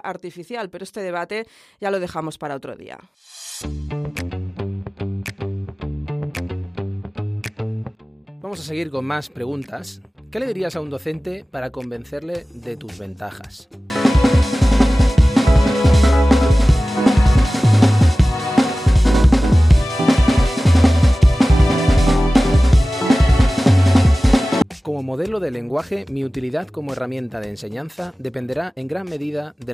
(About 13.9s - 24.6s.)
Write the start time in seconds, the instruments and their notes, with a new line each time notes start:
Already playing: string section G#3 C#4 E4 B4
13.96 tine electric piano C#4 G#4 B4 E5
14.05 snare, open hi-hat
14.15 kick
14.24 snare, open hi-hat
14.33 808-style bass C#2, snare
14.42 open hi-hat
14.53 snare
14.61 808-style bass G#1, string section G#3 C#4 E4 B4, snare, open hi-hat
14.71 snare
14.80 snare, open hi-hat
14.90 snare
14.99 808-style bass G#1, snare, open hi-hat
15.09 closed hi-hat
15.18 808-style bass C#2, string section G#3 C#4 E4 B4, kick, open hi-hat
15.36 snare, open hi-hat
15.47 tine electric piano C#4 G#4 B4 E5, kick
15.56 kick, open hi-hat
15.66 snare
15.75 open hi-hat
15.84 808-style bass C#2, snare
15.93 808-style bass C#2, open hi-hat
16.03 tine electric piano C#4 G#4 B4 E5, snare
16.12 string section G#3 C#4 E4 B4, tine electric piano C#4 G#4 B4 E5
16.31 snare, open hi-hat
16.41 tine electric piano C#4 G#4 B4 E5, snare
16.50 808-style bass G#1, open hi-hat
16.59 snare
16.69 808-style bass G#1, string section D#3 G#3 B3 F#4, kick, open hi-hat
16.88 open hi-hat
16.97 tine electric piano G#3 D#4 F#4 B4
17.06 snare, open hi-hat
17.17 kick
17.26 kick, open hi-hat
17.35 808-style bass G#1, snare
17.45 open hi-hat
17.54 snare
17.63 808-style bass G#2, string section D#3 G#3 B3 F#4, open hi-hat
17.73 snare
17.82 snare, open hi-hat
17.92 snare
18.01 808-style bass D#2, snare, open hi-hat
18.10 closed hi-hat
18.19 808-style bass G#1, string section D#3 G#3 B3 F#4, kick, open hi-hat
18.40 open hi-hat
18.58 snare, open hi-hat
18.67 snare
18.77 open hi-hat
18.86 808-style bass G#1, snare
18.95 808-style bass G#1, open hi-hat
19.05 tine electric piano G#3 D#4 F#4 B4, snare
19.14 tine electric piano G#3 D#4 F#4 B4, snare, open hi-hat
19.24 kick
19.32 snare, open hi-hat
19.43 string section D#3 G#3 B3 F#4, tine electric piano G#3 D#4 F#4 B4, snare
19.52 808-style bass D#2, string section D#3 G#3 B3 F#4, open hi-hat
19.70 808-style bass E1, string section B3 E4 G4 D5, kick, open hi-hat
19.90 open hi-hat
19.99 tine electric piano E3 B3 D4 G4
20.08 snare, open hi-hat
20.18 kick
20.28 snare, open hi-hat
20.37 808-style bass E1, snare
20.45 open hi-hat
20.57 snare
20.65 808-style bass E2, string section B3 E4 G4 D5, snare, open hi-hat
20.75 snare
20.84 snare, open hi-hat
20.94 snare
21.03 808-style bass B1, snare, open hi-hat
21.13 closed hi-hat
21.21 808-style bass E1, string section B3 E4 G4 D5, kick, open hi-hat
21.40 snare, open hi-hat
21.50 tine electric piano E3 B3 D4 G4, kick
21.59 kick, open hi-hat
21.69 snare
21.78 open hi-hat
21.88 808-style bass E1, snare
21.97 808-style bass E1, open hi-hat
22.07 tine electric piano E3 B3 D4 G4, snare
22.16 tine electric piano E3 B3 D4 G4, string section B3 E4 G4 D5
22.35 snare, open hi-hat
22.45 tine electric piano E3 B3 D4 G4, snare
22.54 808-style bass B1, open hi-hat
22.63 snare
22.73 808-style bass F#1, string section C#4 F#4 A4 E5, kick, open hi-hat
22.92 open hi-hat
23.01 tine electric piano F#3 C#4 E4 A4
23.10 snare, open hi-hat
23.20 kick
23.29 kick, open hi-hat
23.39 808-style bass F#1, snare
23.49 open hi-hat
23.57 snare
23.66 808-style bass F#2, string section C#4 F#4 A4 E5, snare, open hi-hat
23.77 snare
23.86 snare, open hi-hat
23.95 snare, open hi-hat
24.05 808-style bass C#2, snare
24.14 open hi-hat
24.23 808-style bass F#1, string section C#4 F#4 A4 E5, snare, open hi-hat
24.33 snare, open hi-hat
24.43 snare
24.51 tine electric piano F#3 C#4 E4 A4, snare, open hi-hat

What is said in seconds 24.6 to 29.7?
Como modelo de lenguaje, mi utilidad como herramienta de enseñanza dependerá en gran medida de